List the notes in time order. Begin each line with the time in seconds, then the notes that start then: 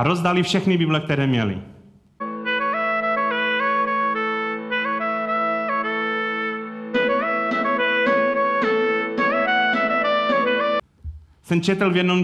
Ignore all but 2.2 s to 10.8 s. Already playing: A2 E3
2.45 A2 E3 B4
2.60 C#5
2.74 E5
3.02 E5
3.17 C#5
3.31 B4
3.60 C#5
3.87 C#5
4.15 A4
4.71 B4
4.85 C#5
5.00 E5
5.28 E5
5.69 C#5
5.83 A4
6.94 A2 E3 B4, riq
7.07 C#5
7.21 E5
7.50 E5, riq
7.64 C#5
7.78 B4
8.06 C#5, riq
8.34 C#5
8.62 A4, riq
9.18 C#5, riq
9.33 E5
9.45 F#5
9.73 E5, riq
9.87 D5 E5
9.95 E5
10.01 D5
10.29 C#5, riq
10.42 B4
10.57 D5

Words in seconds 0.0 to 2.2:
rozdali všechny Bible, které měli.